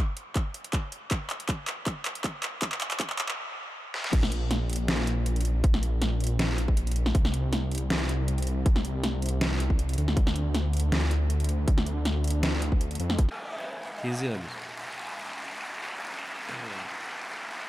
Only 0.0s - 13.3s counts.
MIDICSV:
0, 0, Header, 1, 3, 480
1, 0, Start_track
1, 0, Tempo, 377358
1, 1412, Time_signature, 4, 2, 24, 8
1, 16924, End_track
2, 0, Start_track
2, 0, Title_t, "Detuned saw bass"
2, 0, Program_c, 0, 39
2, 5252, Note_on_c, 0, 34, 90
2, 9070, Note_off_c, 0, 34, 0
2, 9092, Note_on_c, 0, 36, 91
2, 12670, Note_off_c, 0, 36, 0
2, 12693, Note_on_c, 0, 38, 90
2, 16510, Note_off_c, 0, 38, 0
2, 16533, Note_on_c, 0, 41, 91
2, 16924, Note_off_c, 0, 41, 0
2, 16924, End_track
3, 0, Start_track
3, 0, Title_t, "Drums"
3, 212, Note_on_c, 9, 42, 65
3, 339, Note_off_c, 9, 42, 0
3, 452, Note_on_c, 9, 36, 97
3, 452, Note_on_c, 9, 39, 64
3, 452, Note_on_c, 9, 42, 79
3, 579, Note_off_c, 9, 36, 0
3, 579, Note_off_c, 9, 39, 0
3, 579, Note_off_c, 9, 42, 0
3, 691, Note_on_c, 9, 42, 65
3, 819, Note_off_c, 9, 42, 0
3, 820, Note_on_c, 9, 42, 67
3, 932, Note_off_c, 9, 42, 0
3, 932, Note_on_c, 9, 36, 94
3, 932, Note_on_c, 9, 39, 72
3, 932, Note_on_c, 9, 42, 84
3, 1059, Note_off_c, 9, 36, 0
3, 1059, Note_off_c, 9, 39, 0
3, 1059, Note_off_c, 9, 42, 0
3, 1172, Note_on_c, 9, 42, 67
3, 1299, Note_off_c, 9, 42, 0
3, 1412, Note_on_c, 9, 36, 102
3, 1412, Note_on_c, 9, 39, 77
3, 1412, Note_on_c, 9, 42, 79
3, 1539, Note_off_c, 9, 36, 0
3, 1540, Note_off_c, 9, 39, 0
3, 1540, Note_off_c, 9, 42, 0
3, 1652, Note_on_c, 9, 39, 79
3, 1652, Note_on_c, 9, 42, 62
3, 1779, Note_off_c, 9, 39, 0
3, 1779, Note_off_c, 9, 42, 0
3, 1779, Note_on_c, 9, 42, 66
3, 1891, Note_off_c, 9, 42, 0
3, 1891, Note_on_c, 9, 39, 75
3, 1891, Note_on_c, 9, 42, 78
3, 1892, Note_on_c, 9, 36, 98
3, 2019, Note_off_c, 9, 36, 0
3, 2019, Note_off_c, 9, 39, 0
3, 2019, Note_off_c, 9, 42, 0
3, 2131, Note_on_c, 9, 39, 82
3, 2131, Note_on_c, 9, 42, 67
3, 2258, Note_off_c, 9, 39, 0
3, 2258, Note_off_c, 9, 42, 0
3, 2372, Note_on_c, 9, 36, 98
3, 2372, Note_on_c, 9, 39, 80
3, 2372, Note_on_c, 9, 42, 75
3, 2499, Note_off_c, 9, 36, 0
3, 2499, Note_off_c, 9, 39, 0
3, 2499, Note_off_c, 9, 42, 0
3, 2612, Note_on_c, 9, 39, 86
3, 2612, Note_on_c, 9, 42, 65
3, 2739, Note_off_c, 9, 39, 0
3, 2739, Note_off_c, 9, 42, 0
3, 2740, Note_on_c, 9, 42, 64
3, 2852, Note_off_c, 9, 42, 0
3, 2852, Note_on_c, 9, 36, 98
3, 2852, Note_on_c, 9, 39, 87
3, 2852, Note_on_c, 9, 42, 78
3, 2979, Note_off_c, 9, 36, 0
3, 2979, Note_off_c, 9, 39, 0
3, 2979, Note_off_c, 9, 42, 0
3, 3092, Note_on_c, 9, 39, 91
3, 3092, Note_on_c, 9, 42, 66
3, 3219, Note_off_c, 9, 39, 0
3, 3219, Note_off_c, 9, 42, 0
3, 3332, Note_on_c, 9, 36, 103
3, 3332, Note_on_c, 9, 39, 98
3, 3332, Note_on_c, 9, 42, 79
3, 3459, Note_off_c, 9, 36, 0
3, 3459, Note_off_c, 9, 39, 0
3, 3459, Note_off_c, 9, 42, 0
3, 3460, Note_on_c, 9, 39, 83
3, 3572, Note_off_c, 9, 39, 0
3, 3572, Note_on_c, 9, 39, 96
3, 3572, Note_on_c, 9, 42, 64
3, 3699, Note_off_c, 9, 39, 0
3, 3699, Note_off_c, 9, 42, 0
3, 3701, Note_on_c, 9, 39, 83
3, 3701, Note_on_c, 9, 42, 63
3, 3812, Note_on_c, 9, 36, 96
3, 3813, Note_off_c, 9, 39, 0
3, 3813, Note_off_c, 9, 42, 0
3, 3813, Note_on_c, 9, 39, 99
3, 3813, Note_on_c, 9, 42, 74
3, 3939, Note_off_c, 9, 36, 0
3, 3940, Note_off_c, 9, 39, 0
3, 3940, Note_off_c, 9, 42, 0
3, 3941, Note_on_c, 9, 39, 89
3, 4052, Note_off_c, 9, 39, 0
3, 4052, Note_on_c, 9, 39, 103
3, 4052, Note_on_c, 9, 42, 65
3, 4180, Note_off_c, 9, 39, 0
3, 4180, Note_off_c, 9, 42, 0
3, 4180, Note_on_c, 9, 39, 89
3, 4308, Note_off_c, 9, 39, 0
3, 5012, Note_on_c, 9, 38, 63
3, 5140, Note_off_c, 9, 38, 0
3, 5141, Note_on_c, 9, 38, 74
3, 5252, Note_on_c, 9, 36, 123
3, 5253, Note_on_c, 9, 42, 86
3, 5253, Note_on_c, 9, 49, 105
3, 5269, Note_off_c, 9, 38, 0
3, 5380, Note_off_c, 9, 36, 0
3, 5380, Note_off_c, 9, 42, 0
3, 5380, Note_off_c, 9, 49, 0
3, 5381, Note_on_c, 9, 40, 77
3, 5493, Note_on_c, 9, 42, 67
3, 5508, Note_off_c, 9, 40, 0
3, 5620, Note_off_c, 9, 42, 0
3, 5733, Note_on_c, 9, 40, 75
3, 5733, Note_on_c, 9, 42, 80
3, 5860, Note_off_c, 9, 40, 0
3, 5860, Note_off_c, 9, 42, 0
3, 5973, Note_on_c, 9, 42, 53
3, 6015, Note_off_c, 9, 42, 0
3, 6015, Note_on_c, 9, 42, 68
3, 6052, Note_off_c, 9, 42, 0
3, 6052, Note_on_c, 9, 42, 85
3, 6179, Note_off_c, 9, 42, 0
3, 6212, Note_on_c, 9, 38, 116
3, 6212, Note_on_c, 9, 42, 85
3, 6339, Note_off_c, 9, 38, 0
3, 6339, Note_off_c, 9, 42, 0
3, 6452, Note_on_c, 9, 42, 69
3, 6579, Note_off_c, 9, 42, 0
3, 6691, Note_on_c, 9, 42, 84
3, 6818, Note_off_c, 9, 42, 0
3, 6820, Note_on_c, 9, 42, 52
3, 6876, Note_off_c, 9, 42, 0
3, 6876, Note_on_c, 9, 42, 68
3, 6932, Note_off_c, 9, 42, 0
3, 6932, Note_on_c, 9, 42, 70
3, 7059, Note_off_c, 9, 42, 0
3, 7172, Note_on_c, 9, 36, 127
3, 7172, Note_on_c, 9, 42, 82
3, 7299, Note_off_c, 9, 36, 0
3, 7300, Note_off_c, 9, 42, 0
3, 7301, Note_on_c, 9, 40, 77
3, 7413, Note_on_c, 9, 42, 69
3, 7428, Note_off_c, 9, 40, 0
3, 7540, Note_off_c, 9, 42, 0
3, 7652, Note_on_c, 9, 40, 75
3, 7652, Note_on_c, 9, 42, 81
3, 7779, Note_off_c, 9, 40, 0
3, 7779, Note_off_c, 9, 42, 0
3, 7892, Note_on_c, 9, 42, 49
3, 7934, Note_off_c, 9, 42, 0
3, 7934, Note_on_c, 9, 42, 67
3, 7972, Note_off_c, 9, 42, 0
3, 7972, Note_on_c, 9, 42, 83
3, 8099, Note_off_c, 9, 42, 0
3, 8132, Note_on_c, 9, 38, 119
3, 8132, Note_on_c, 9, 42, 80
3, 8260, Note_off_c, 9, 38, 0
3, 8260, Note_off_c, 9, 42, 0
3, 8372, Note_on_c, 9, 42, 69
3, 8499, Note_off_c, 9, 42, 0
3, 8500, Note_on_c, 9, 36, 64
3, 8612, Note_on_c, 9, 42, 84
3, 8627, Note_off_c, 9, 36, 0
3, 8739, Note_off_c, 9, 42, 0
3, 8740, Note_on_c, 9, 42, 50
3, 8796, Note_off_c, 9, 42, 0
3, 8796, Note_on_c, 9, 42, 67
3, 8851, Note_off_c, 9, 42, 0
3, 8851, Note_on_c, 9, 42, 68
3, 8979, Note_off_c, 9, 42, 0
3, 8980, Note_on_c, 9, 40, 76
3, 9092, Note_on_c, 9, 36, 127
3, 9092, Note_on_c, 9, 42, 80
3, 9107, Note_off_c, 9, 40, 0
3, 9219, Note_off_c, 9, 36, 0
3, 9219, Note_off_c, 9, 42, 0
3, 9221, Note_on_c, 9, 40, 78
3, 9333, Note_on_c, 9, 42, 66
3, 9348, Note_off_c, 9, 40, 0
3, 9460, Note_off_c, 9, 42, 0
3, 9573, Note_on_c, 9, 40, 77
3, 9573, Note_on_c, 9, 42, 78
3, 9700, Note_off_c, 9, 40, 0
3, 9700, Note_off_c, 9, 42, 0
3, 9813, Note_on_c, 9, 42, 48
3, 9855, Note_off_c, 9, 42, 0
3, 9855, Note_on_c, 9, 42, 65
3, 9893, Note_off_c, 9, 42, 0
3, 9893, Note_on_c, 9, 42, 79
3, 10020, Note_off_c, 9, 42, 0
3, 10053, Note_on_c, 9, 38, 124
3, 10053, Note_on_c, 9, 42, 75
3, 10180, Note_off_c, 9, 38, 0
3, 10180, Note_off_c, 9, 42, 0
3, 10293, Note_on_c, 9, 42, 68
3, 10420, Note_off_c, 9, 42, 0
3, 10533, Note_on_c, 9, 42, 78
3, 10660, Note_off_c, 9, 42, 0
3, 10661, Note_on_c, 9, 42, 49
3, 10716, Note_off_c, 9, 42, 0
3, 10716, Note_on_c, 9, 42, 65
3, 10773, Note_off_c, 9, 42, 0
3, 10773, Note_on_c, 9, 42, 65
3, 10900, Note_off_c, 9, 42, 0
3, 11013, Note_on_c, 9, 36, 125
3, 11013, Note_on_c, 9, 42, 79
3, 11140, Note_off_c, 9, 36, 0
3, 11140, Note_off_c, 9, 42, 0
3, 11140, Note_on_c, 9, 40, 83
3, 11253, Note_on_c, 9, 42, 65
3, 11267, Note_off_c, 9, 40, 0
3, 11380, Note_off_c, 9, 42, 0
3, 11493, Note_on_c, 9, 40, 82
3, 11493, Note_on_c, 9, 42, 76
3, 11620, Note_off_c, 9, 40, 0
3, 11620, Note_off_c, 9, 42, 0
3, 11732, Note_on_c, 9, 42, 49
3, 11775, Note_off_c, 9, 42, 0
3, 11775, Note_on_c, 9, 42, 64
3, 11812, Note_off_c, 9, 42, 0
3, 11812, Note_on_c, 9, 42, 78
3, 11940, Note_off_c, 9, 42, 0
3, 11973, Note_on_c, 9, 38, 122
3, 11973, Note_on_c, 9, 42, 75
3, 12100, Note_off_c, 9, 38, 0
3, 12100, Note_off_c, 9, 42, 0
3, 12213, Note_on_c, 9, 42, 66
3, 12341, Note_off_c, 9, 42, 0
3, 12341, Note_on_c, 9, 36, 63
3, 12453, Note_on_c, 9, 42, 76
3, 12468, Note_off_c, 9, 36, 0
3, 12580, Note_off_c, 9, 42, 0
3, 12581, Note_on_c, 9, 42, 48
3, 12637, Note_off_c, 9, 42, 0
3, 12637, Note_on_c, 9, 42, 60
3, 12694, Note_off_c, 9, 42, 0
3, 12694, Note_on_c, 9, 42, 64
3, 12821, Note_off_c, 9, 42, 0
3, 12822, Note_on_c, 9, 40, 86
3, 12932, Note_on_c, 9, 36, 124
3, 12933, Note_on_c, 9, 42, 79
3, 12949, Note_off_c, 9, 40, 0
3, 13060, Note_off_c, 9, 36, 0
3, 13061, Note_off_c, 9, 42, 0
3, 13062, Note_on_c, 9, 40, 87
3, 13174, Note_on_c, 9, 42, 63
3, 13189, Note_off_c, 9, 40, 0
3, 13301, Note_off_c, 9, 42, 0
3, 13414, Note_on_c, 9, 40, 79
3, 13414, Note_on_c, 9, 42, 73
3, 13541, Note_off_c, 9, 40, 0
3, 13541, Note_off_c, 9, 42, 0
3, 13654, Note_on_c, 9, 42, 47
3, 13696, Note_off_c, 9, 42, 0
3, 13696, Note_on_c, 9, 42, 62
3, 13733, Note_off_c, 9, 42, 0
3, 13733, Note_on_c, 9, 42, 78
3, 13860, Note_off_c, 9, 42, 0
3, 13893, Note_on_c, 9, 38, 117
3, 13893, Note_on_c, 9, 42, 79
3, 14020, Note_off_c, 9, 38, 0
3, 14020, Note_off_c, 9, 42, 0
3, 14133, Note_on_c, 9, 42, 67
3, 14260, Note_off_c, 9, 42, 0
3, 14373, Note_on_c, 9, 42, 78
3, 14500, Note_off_c, 9, 42, 0
3, 14501, Note_on_c, 9, 42, 46
3, 14557, Note_off_c, 9, 42, 0
3, 14557, Note_on_c, 9, 42, 64
3, 14613, Note_off_c, 9, 42, 0
3, 14613, Note_on_c, 9, 42, 64
3, 14740, Note_off_c, 9, 42, 0
3, 14852, Note_on_c, 9, 36, 121
3, 14853, Note_on_c, 9, 42, 85
3, 14979, Note_off_c, 9, 36, 0
3, 14980, Note_off_c, 9, 42, 0
3, 14980, Note_on_c, 9, 40, 85
3, 15092, Note_on_c, 9, 42, 67
3, 15107, Note_off_c, 9, 40, 0
3, 15219, Note_off_c, 9, 42, 0
3, 15332, Note_on_c, 9, 40, 82
3, 15332, Note_on_c, 9, 42, 76
3, 15460, Note_off_c, 9, 40, 0
3, 15460, Note_off_c, 9, 42, 0
3, 15572, Note_on_c, 9, 42, 49
3, 15614, Note_off_c, 9, 42, 0
3, 15614, Note_on_c, 9, 42, 67
3, 15651, Note_off_c, 9, 42, 0
3, 15651, Note_on_c, 9, 42, 81
3, 15779, Note_off_c, 9, 42, 0
3, 15812, Note_on_c, 9, 38, 112
3, 15812, Note_on_c, 9, 42, 81
3, 15939, Note_off_c, 9, 38, 0
3, 15939, Note_off_c, 9, 42, 0
3, 16052, Note_on_c, 9, 42, 69
3, 16179, Note_off_c, 9, 42, 0
3, 16180, Note_on_c, 9, 36, 59
3, 16292, Note_on_c, 9, 42, 82
3, 16307, Note_off_c, 9, 36, 0
3, 16419, Note_off_c, 9, 42, 0
3, 16420, Note_on_c, 9, 42, 50
3, 16476, Note_off_c, 9, 42, 0
3, 16476, Note_on_c, 9, 42, 64
3, 16532, Note_off_c, 9, 42, 0
3, 16532, Note_on_c, 9, 42, 66
3, 16659, Note_off_c, 9, 42, 0
3, 16660, Note_on_c, 9, 40, 88
3, 16772, Note_on_c, 9, 36, 112
3, 16772, Note_on_c, 9, 42, 87
3, 16787, Note_off_c, 9, 40, 0
3, 16899, Note_off_c, 9, 42, 0
3, 16900, Note_off_c, 9, 36, 0
3, 16924, End_track
0, 0, End_of_file